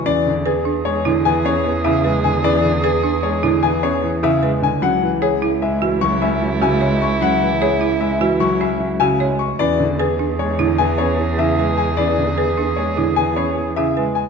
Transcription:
X:1
M:6/4
L:1/8
Q:1/4=151
K:Emix
V:1 name="Grand piano"
d z G z c z g c z e z g | d z G z c z g c z e z g | f z G z e z c' e z g z c' | f z G z e z c' e z g z c' |
d z G z c z g c z e z g | d z G z c z g c z e z g |]
V:2 name="Soprano saxophone"
G12- | G8- G3 z | E12- | E8- E3 z |
G12- | G8- G3 z |]
V:3 name="Marimba"
C z B D z E z C z E B z | C z B D z E z C z E B z | C z c E z F z C z F c z | C z c E z F z C z F c z |
C z B D z E z C z E B z | C z B D z E z C z E B z |]
V:4 name="Grand piano" clef=bass
E, D, z2 G, D, E, B, E, C, G, D, | E, D, z2 G, D, E, B, E, C, G, D, | F, E, z2 G, E, F, C F, C, G, z | F, E, z2 G, E, F, C F, C, G, z |
E, D, z2 G, D, E, B, E, C, G, z | E, D, z2 G, D, E, B, E, C, G, z |]
V:5 name="Cello" clef=bass
E,,12- | E,,12 | C,,12- | C,,12 |
E,,12- | E,,12 |]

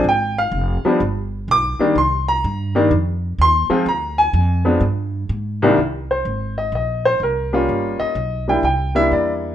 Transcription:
X:1
M:4/4
L:1/8
Q:"Swing" 1/4=126
K:Cm
V:1 name="Upright piano"
g f3 z2 d'2 | c' b3 z2 c'2 | b a3 z4 | z c2 e e c B z |
z e2 g g =e d z |]
V:2 name="Upright piano"
z3 [F,G,=B,D] z3 [E,G,_B,D] | z3 [E,G,B,D] z3 [F,A,CF] | z3 [F,A,=B,D] z3 [C,,E,G,_B,D] | z6 z [G,B,_DF]- |
[G,B,_DF]2 z [G,B,=D=E] z [G,B,DE]3 |]
V:3 name="Upright bass" clef=bass
A,,,2 F,,, z G,,,2 =B,,, z | C,,2 G,,2 F,,2 E,, z | D,,2 F,,2 G,,2 A,,2 | C,,2 A,,,2 B,,,2 C,,2 |
G,,, z =B,,,2 C,,2 =E,,2 |]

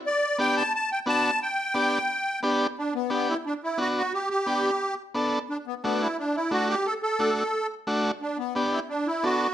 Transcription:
X:1
M:4/4
L:1/8
Q:1/4=176
K:G
V:1 name="Accordion"
d2 g a a g a2 | g6 z2 | D B, B, E D E F F | G G4 z3 |
D B, B, E D E F G | A A4 z3 | D B, B, E D E F2 |]
V:2 name="Transistor combo organ"
z2 [B,DG] z3 [B,DF] z | z2 [B,DG] z3 [B,DG] z | z2 [B,DG] z3 [B,DF] z | z2 [B,DG] z3 [B,DA] z |
z2 [A,DF] z3 [A,DF] z | z2 [A,DF] z3 [A,DF] z | z2 [B,DG] z3 [B,DA] z |]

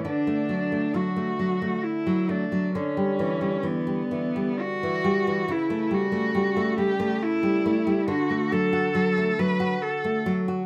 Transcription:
X:1
M:3/4
L:1/16
Q:1/4=68
K:D
V:1 name="Cello"
D4 F4 E2 D2 | C4 B,4 F4 | E2 F4 G2 E4 | F2 A4 B2 A2 z2 |]
V:2 name="Nylon-string guitar" clef=bass
D, A, F, A, F, A, F, A,2 F, A, F, | D, G, E, G, E, G, E, G,2 E, G, E, | C, A, G, A, G, A, G, A,2 G, A, G, | D, A, F, F F, A, F, F2 A, F, F |]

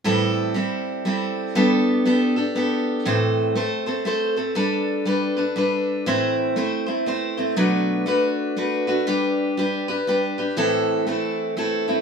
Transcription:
X:1
M:3/4
L:1/8
Q:"Swing" 1/4=120
K:Ador
V:1 name="Steel-string acoustic guitar"
[A,,E,G,CEA]2 [G,CEA]2 [G,CEA]2 | [G,B,DGA]2 [B,DGA] [DGA] [B,DGA]2 | [A,,E,A,CAc]2 [A,CAc] [A,CAc] [A,CAc] [A,CAc] | [G,DAB]2 [G,DAB] [DAB] [G,DAB]2 |
[A,,E,A,CEc]2 [A,CEc] [A,CEc] [A,CEc] [A,CEc] | [B,,F,A,DFB]2 [A,DFB]2 [A,DFB] [A,DFB] | [G,DGB]2 [G,DGB] [DGB] [G,DGB] [DGB] | [A,,E,A,CEA]2 [A,CEA]2 [A,CEA] [A,CEA] |]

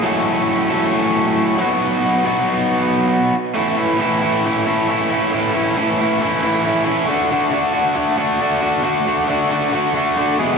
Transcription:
X:1
M:4/4
L:1/8
Q:1/4=136
K:A
V:1 name="Overdriven electric guitar"
[A,,F,A,CA]3 [A,,F,A,CA]4 [B,,F,B,^DF]- | [B,,F,B,^DF]2 [B,,F,B,DF]4- [B,,F,B,DF] z | [A,,E,A,CE] [A,CE] [A,,E,A,CE] [A,CE] [E,A,CE] [A,,E,A,CE] [E,A,CE] [A,CE] | [A,,E,A,CE] [A,CE] [A,,E,A,CE] [A,CE] [E,A,CE] [A,,E,A,CE] [E,A,CE] [A,CE] |
[D,A,DF] [A,DF] [D,A,DF] [A,DF] [D,A,DF] [D,A,DF] [D,A,DF] [A,DF] | [D,A,DF] [A,DF] [D,A,DF] [A,DF] [D,A,DF] [D,A,DF] [D,A,DF] [E,,B,,E,G,B,G] |]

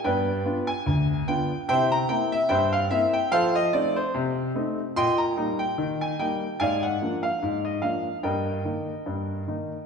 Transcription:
X:1
M:2/4
L:1/16
Q:"Swing 16ths" 1/4=73
K:Eb
V:1 name="Grand piano"
[=Bdg]3 a3 g2 | [c=eg] b g e [ceg] f e g | [=Acf] e d c z4 | [egc'] b2 g2 a g2 |
[dfa] _g2 f2 e f2 | [Beg]8 |]
V:2 name="Grand piano"
[G,,=B,]2 [B,DF]2 D,,2 [B,DF]2 | [C,=E]2 [B,CE]2 G,,2 [B,CE]2 | F,2 [=A,CE]2 C,2 [A,CE]2 | B,,2 [G,B,E]2 E,2 [G,B,E]2 |
A,,2 [F,B,D]2 A,,2 [F,B,D]2 | G,,2 [E,B,E]2 G,,2 [E,B,E]2 |]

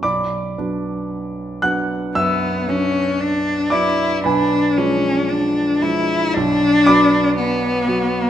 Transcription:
X:1
M:4/4
L:1/8
Q:1/4=57
K:Bm
V:1 name="Cello"
z4 B, C D E | D C D E D2 B,2 |]
V:2 name="Grand piano"
[dbd']3 [ff'] [ee']3 [dd'] | [B^gb]4 z [dbd']3 |]
V:3 name="Grand piano"
B,,, [F,B,D]2 [F,B,D] F,, [F,B,D]2 [F,B,D] | B,,, [=F,^G,D]2 [F,G,D] B,,, [^F,B,F]2 [F,B,F] |]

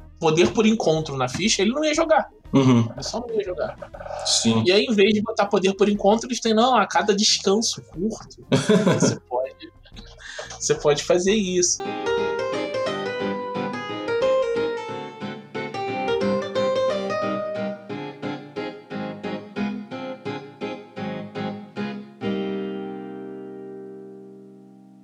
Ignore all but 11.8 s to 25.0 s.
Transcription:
X:1
M:3/4
L:1/16
Q:"Swing" 1/4=179
K:Cm
V:1 name="Steel-string acoustic guitar"
G2 B4 c2 d2 c2 | e2 =B8 A2- | A2 B2 c2 B2 B2 =A2- | =A6 z4 G2- |
G2 B2 c2 d2 c2 c2 | d2 e8 z2 | z12 | z12 |
z12 | z12 | z12 | z12 |]
V:2 name="Steel-string acoustic guitar"
[F,CEA]2 z2 [F,CEA] z3 [F,CEA] z3 | [G,,D,F,=B,DG]2 z2 [G,,D,F,B,DG] z3 [G,,D,F,B,DG] z3 | [F,CEA]2 z2 [F,CEA] z3 [F,CEA] z3 | [D,=A,C^F=A]2 z2 [D,A,CFA] z3 [D,A,CFA] z3 |
[G,,C,F,CDG]2 z2 [G,,C,F,CDG] z3 [G,,C,F,CDG] z3 | [C,G,B,EG]2 z2 [C,G,B,EG] z3 [C,G,B,EG] z3 | [D,F,CDA]2 z2 [D,F,CDA] z3 [F,CEA] z3 | [A,,E,_G,CEA]2 z2 [A,,E,G,CEA] z3 [_D,A,_CFA] z3 |
[D,F,CDA]2 z2 [D,F,CDA] z3 [F,CEA] z3 | [A,,E,_G,CEA]2 z2 [A,,E,G,CEA] z3 [_D,A,_CFA] z3 | [C,G,B,EG]12- | [C,G,B,EG]12 |]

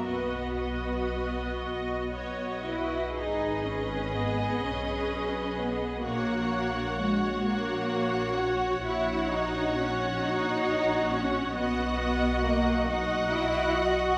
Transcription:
X:1
M:6/8
L:1/8
Q:3/8=43
K:B
V:1 name="Violin section"
d d3 d2 | d6 | f3 f3 | f6 |
f3 f3 |]
V:2 name="Violin section"
B B2 d c B | B6 | c3 c3 | c6 |
d3 d3 |]
V:3 name="Viola section"
F F3 F2 | G6 | F3 F3 | F6 |
F3 F3 |]
V:4 name="Cello section"
B,4- B, E | D C B, C2 B, | A,2 G, A,2 F | E D C D2 C |
B,2 A, D E F |]
V:5 name="Double bass section" clef=bass
B,,,3 B,,,3 | G,,,3 B,,,3 | A,,,6 | A,,,6 |
B,,,6 |]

